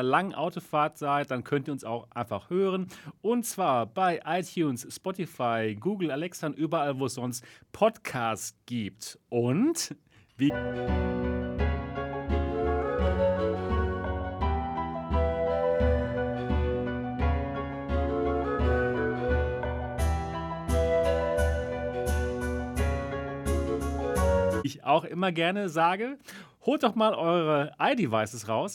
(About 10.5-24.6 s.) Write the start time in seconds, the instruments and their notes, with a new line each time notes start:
Already playing: nylon-string guitar B2, quena B4, pan flute D5
10.53 charango B4 D5 F#5
10.70 quena F#4, pan flute B4, charango D5 F#5
10.87 nylon-string guitar F#3 B3 D4, quena F#4, charango B4 D5 F#5, bombo low
10.91 pan flute B4
11.23 charango B4 D5 F#5, bombo low
11.42 charango D5 F#5
11.57 nylon-string guitar C#3, charango G#4 B4 C#5 F5 G#5, bombo low
11.95 charango G#4 C#5 F5 G#5
12.13 charango G#4 C#5 G#5
12.27 nylon-string guitar B3 C#4 F4, quena F4, charango G#4 C#5 F5, bombo low
12.32 pan flute G#4, charango G#5
12.46 quena F4, pan flute A4
12.62 charango G#4 F5, bombo low
12.67 charango C#5 G#5
12.82 quena G#4, charango G#4 C#5 G#5, pan flute B4
12.98 nylon-string guitar F#2, charango A#4 C#5 F#5, quena A#4, bombo low
13.02 pan flute C#5
13.07 quena F#4, pan flute A#4
13.16 quena A4, pan flute C#5
13.35 quena E4, pan flute A4, charango A#4 C#5 F#5
13.53 quena F#4, pan flute A#4, charango C#5 F#5
13.69 nylon-string guitar A#3 C#4 F#4, charango A#4 C#5 F#5, bombo low
14.04 charango A#4 C#5 F#5, bombo rim, bombo low
14.24 charango C#5 F#5
14.40 nylon-string guitar E2, charango E4 G4 E5 G5 B5, bombo low
14.75 charango E4 E5 G5 B5
14.94 charango E4 E5 B5
15.10 nylon-string guitar B3 E4 G4, charango E4 E5 G5 B5, quena B4, pan flute E5, bombo low
15.46 charango E4 E5 G5 B5, quena B4, pan flute D5
15.63 charango E4 E5 B5
15.79 nylon-string guitar B2, charango B4 D5 F#5, bombo low
16.16 charango B4 D5 F#5
16.33 pan flute B4, charango D5 F#5
16.38 quena F#4
16.49 nylon-string guitar B3 D4 F#4, charango B4 D5 F#5, bombo low
16.53 quena F#4, pan flute B4
16.86 charango B4 D5 F#5
17.03 charango D5 F#5
17.19 nylon-string guitar C#3, charango G#4 B4 C#5 F5 G#5, bombo low
17.54 charango G#4 C#5 F5 G#5
17.72 charango G#4 C#5 G#5
17.89 nylon-string guitar B3 C#4 F4, quena F4, pan flute G#4, charango G#4 C#5 F5 G#5, bombo low
18.07 quena F#4, pan flute A4
18.12 quena F4
18.24 charango G#4 C#5 F5 G#5, bombo low
18.41 charango G#4 C#5 G#5, quena G#4, pan flute B4
18.58 nylon-string guitar B2, charango B4 D5 F#5, pan flute B4, bombo low
18.62 quena F#4
18.94 quena E4, pan flute A4, charango B4 D5 F#5
19.12 quena F#4, pan flute B4, charango D5 F#5
19.28 nylon-string guitar B3 D4 F#4, charango B4 D5 F#5, bombo low
19.63 charango B4 D5 F#5, bombo rim, bombo low
19.81 charango D5 F#5
19.98 nylon-string guitar E3, charango E4 G4 E5 G5 B5, bombo low, shaker
20.33 charango E4 E5 G5 B5
20.50 charango E4 E5 B5
20.68 nylon-string guitar B3 E4 G4, charango E4 E5 G5 B5, quena B4, bombo low, shaker
20.72 pan flute E5
21.03 charango E4 E5 G5 B5, quena B4, pan flute D5, bombo low, shaker
21.20 charango E4 E5 B5
21.37 nylon-string guitar B2, charango B4 D5 F#5, bombo low, shaker
21.71 charango B4 D5 F#5
21.90 quena F#4, pan flute B4, charango D5 F#5
22.06 nylon-string guitar B3 D4 F#4, charango B4 D5 F#5, pan flute B4, bombo low, shaker
22.10 quena F#4
22.41 charango B4 D5 F#5, bombo low, shaker
22.59 charango D5 F#5
22.76 nylon-string guitar C#3, charango G#4 B4 C#5 F5 G#5, bombo low, shaker
23.11 charango G#4 C#5 F5 G#5
23.28 charango G#4 C#5 G#5
23.45 nylon-string guitar B3 C#4 F4, charango G#4 C#5 F5 G#5, pan flute G#4, bombo low, shaker
23.49 quena F4
23.66 quena F4, pan flute A4
23.81 charango G#4 C#5 F5 G#5, bombo low, shaker
23.98 charango G#4 C#5 G#5, quena G#4, pan flute B4
24.15 nylon-string guitar F#2, charango A#4 C#5 F#5, pan flute C#5, bombo low, shaker
24.20 quena A#4
24.51 quena E4, pan flute A4, charango A#4 C#5 F#5, shaker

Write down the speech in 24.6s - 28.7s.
ich auch immer gerne sage, holt doch mal eure iDevices raus.